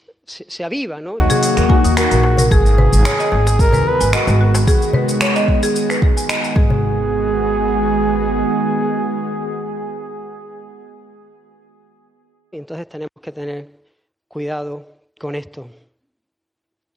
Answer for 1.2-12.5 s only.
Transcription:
Already playing: D#3 F#3 A#3 D#4 F#4 G#4
1.30 G#4, open hi-hat, darbuka tek, darbuka dum, shaker
1.43 open hi-hat, shaker
1.57 D#2 A#4, finger snap, open hi-hat, shaker
1.68 A#3 D#4 G#5, kick
1.72 F#4
1.84 D#2 D#4, open hi-hat, shaker
1.97 F#4 A#4, finger snap, open hi-hat, shaker
2.11 A#1 A#4, open hi-hat, shaker
2.24 darbuka ka
2.37 A#4, open hi-hat, darbuka dum, shaker
2.51 G#1 D#3 G#3 B3 F#4 G#4, kick, shaker
2.66 shaker
2.78 B4, darbuka dum
2.93 G#1, shaker
3.04 C#5, finger snap, darbuka tek, shaker
3.19 D#5, darbuka ka, shaker
3.32 G#1, darbuka tek
3.47 G#4, darbuka tek, shaker
3.59 A#4, kick, shaker
3.73 D#2 B4, darbuka dum, shaker
3.88 B4
4.00 G#1 G#5, shaker
4.13 F#4 D#5, finger snap, shaker
4.27 G#1, darbuka ka, shaker
4.41 F#4
4.55 darbuka tek, shaker
4.67 G#4, kick, shaker
4.82 shaker
4.93 B4, darbuka dum
5.09 shaker
5.21 C#5, finger snap, shaker
5.36 D#5, shaker
5.48 kick
5.63 G#4, shaker
5.76 shaker
5.90 B4, finger snap, shaker
6.02 kick
6.17 G#5, shaker
6.29 D#5, finger snap, shaker
6.44 shaker
6.55 G#1 D#3 G#3 B3 F#4 G#4, kick, darbuka ka
6.70 darbuka dum

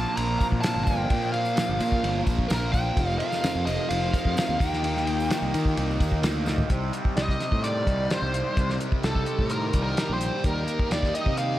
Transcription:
Already playing: A#2 F3 A#3 C4 D4 F4 A#4 A5
0.06 tambourine
0.16 A#1 A#5, ride
0.39 A#5, kick, ride, tambourine
0.52 A#2, kick
0.61 A#2 F3 A5, snare, ride, tambourine
0.66 A#3
0.75 G1, tambourine
0.84 A#3 G5, kick, ride, tambourine
0.90 F3
1.09 A#2 F3 A#3, kick, ride, tambourine
1.22 tambourine
1.32 A#3 F5, ride, tambourine
1.37 F3
1.45 tambourine
1.57 A#2 F3 A#3, snare, ride, tambourine
1.69 G1, tambourine
1.80 A#2 A#3, ride, tambourine
1.84 F3
1.92 kick
2.03 G1, ride
2.27 A#1, kick, ride, tambourine
2.39 kick
2.48 A#1 A#2 F3 A#4, snare, ride, tambourine
2.53 A#3
2.62 tambourine
2.72 F3 A#3 G5, kick, ride, tambourine
2.95 F1 F2 C3 F3 D#4 F4 A#4, kick, ride, tambourine
3.10 tambourine
3.19 C3 F3 F5, ride, tambourine
3.32 snare, tambourine
3.42 F2 C3 F3, snare, ride, tambourine
3.55 F2, tambourine
3.66 F1 C3 F3 D#5, ride, tambourine
3.89 F1 F5, ride
4.14 kick, ride, tambourine
4.25 F2, kick
4.35 F2 C3 F3, snare, ride, tambourine
4.49 D#2
4.59 D#2 D#3 A#3 D#4 G4 G5, kick, ride, tambourine
4.73 snare
4.83 D#3 A#3 D#4, ride, tambourine
4.96 snare, tambourine
5.06 A#3 D#4, ride, tambourine
5.20 tambourine
5.30 D#3 A#3, snare, ride, tambourine
5.34 D#4
5.42 C2, tambourine
5.53 D#3 A#3 D#4, ride, tambourine
5.65 kick, tambourine
5.77 C2, ride, tambourine
5.91 tambourine
6.00 D#2, kick, ride, tambourine
6.12 kick
6.22 D2 D#3 A#3 D#4, snare, ride, tambourine
6.35 tambourine
6.45 A#3 D#4, snare, tambourine
6.58 floor tom, tambourine
6.69 C2 C3 G3 C4 D#4 G4, kick, closed hi-hat
6.92 G3, closed hi-hat
7.05 kick
7.16 C2 G4 D#5, snare, closed hi-hat
7.28 kick, snare
7.39 C4, snare, closed hi-hat
7.52 A2, kick
7.62 D#3 D5, closed hi-hat
7.87 C2 G3, kick, closed hi-hat
8.10 G4 C5, snare, closed hi-hat
8.22 C2
8.33 C4, closed hi-hat
8.57 C2 C3, kick, closed hi-hat
8.70 snare
8.80 G3, closed hi-hat
8.92 kick
9.03 C2 G4 A4, snare, closed hi-hat
9.15 kick
9.26 C4, closed hi-hat
9.39 A2, kick
9.50 D#3 A#4, closed hi-hat
9.73 C2 G3, kick, closed hi-hat
9.83 A#4
9.97 G4, snare, closed hi-hat
10.09 A#1
10.14 C5
10.20 C4, closed hi-hat
10.43 D#2 D#3 A#3 G4 A#4, kick, closed hi-hat
10.66 A#3, closed hi-hat
10.79 kick
10.90 D#2 G4 D5, snare, closed hi-hat
11.03 kick, snare
11.13 D#4 D#5, closed hi-hat
11.26 C3, kick
11.36 D#3 F5, closed hi-hat

